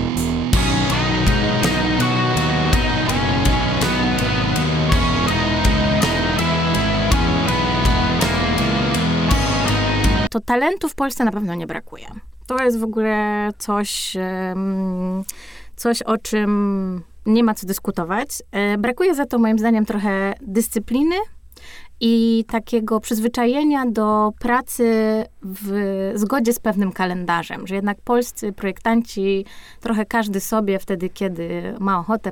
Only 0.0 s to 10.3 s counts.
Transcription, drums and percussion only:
0.17 closed hi-hat medium
0.53 kick loud
0.53 crash loud
0.90 ride medium
1.27 kick medium
1.27 ride medium
1.63 snare loud
1.63 ride medium
2.00 ride medium
2.37 ride medium
2.73 kick loud
2.73 ride loud
3.09 ride medium
3.45 kick medium
3.45 ride medium
3.81 snare medium
3.81 ride medium
4.18 ride medium
4.56 ride medium
4.92 kick loud
4.92 crash loud
5.28 ride medium
5.65 kick medium
5.65 ride medium
6.02 snare loud
6.02 ride medium
6.39 ride medium
6.74 ride medium
7.12 kick loud
7.12 ride medium
7.48 ride medium
7.85 kick medium
7.85 ride medium
8.21 snare loud
8.21 ride medium
8.58 ride medium
8.94 ride medium
9.31 kick loud
9.31 crash loud
9.68 ride medium
10.04 kick medium
10.04 ride medium

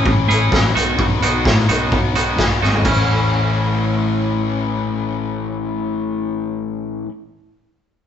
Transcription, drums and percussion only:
0.06 kick loud
0.30 closed hi-hat medium
0.52 kick loud
0.52 snare loud
0.76 closed hi-hat medium
0.99 kick loud
1.22 closed hi-hat medium
1.45 kick medium
1.45 snare medium
1.69 closed hi-hat medium
1.92 kick medium
2.15 closed hi-hat medium
2.39 kick medium
2.39 snare medium
2.63 snare soft
2.74 floor tom medium
2.85 kick medium
2.85 crash medium

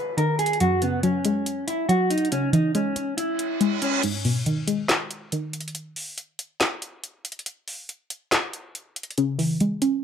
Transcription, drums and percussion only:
0.18 closed hi-hat medium
0.39 closed hi-hat medium
0.46 closed hi-hat medium
0.53 closed hi-hat soft
0.60 closed hi-hat medium
0.82 closed hi-hat medium
1.03 closed hi-hat medium
1.25 closed hi-hat medium
1.46 closed hi-hat medium
1.68 closed hi-hat medium
1.89 closed hi-hat medium
2.11 closed hi-hat medium
2.18 closed hi-hat medium
2.25 closed hi-hat soft
2.32 closed hi-hat medium
2.53 closed hi-hat medium
2.75 closed hi-hat medium
2.96 closed hi-hat medium
3.18 closed hi-hat medium
3.39 closed hi-hat medium
3.61 closed hi-hat medium
3.82 closed hi-hat medium
4.03 closed hi-hat medium
4.03 crash loud
4.25 open hi-hat medium
4.46 closed hi-hat medium
4.68 closed hi-hat medium
4.89 snare loud
4.89 clap medium
4.89 closed hi-hat medium
5.11 closed hi-hat medium
5.32 closed hi-hat medium
5.53 closed hi-hat medium
5.61 closed hi-hat medium
5.68 closed hi-hat soft
5.75 closed hi-hat medium
5.96 open hi-hat medium
6.18 closed hi-hat medium
6.39 closed hi-hat medium
6.60 snare loud
6.60 clap medium
6.60 closed hi-hat medium
6.82 closed hi-hat medium
7.04 closed hi-hat medium
7.25 closed hi-hat medium
7.32 closed hi-hat medium
7.39 closed hi-hat soft
7.46 closed hi-hat medium
7.68 open hi-hat medium
7.89 closed hi-hat medium
8.10 closed hi-hat medium
8.32 snare loud
8.32 clap loud
8.32 closed hi-hat medium
8.53 closed hi-hat medium
8.75 closed hi-hat medium
8.96 closed hi-hat medium
9.03 closed hi-hat medium
9.11 closed hi-hat soft
9.18 closed hi-hat medium
9.39 open hi-hat medium
9.60 closed hi-hat medium
9.82 closed hi-hat medium

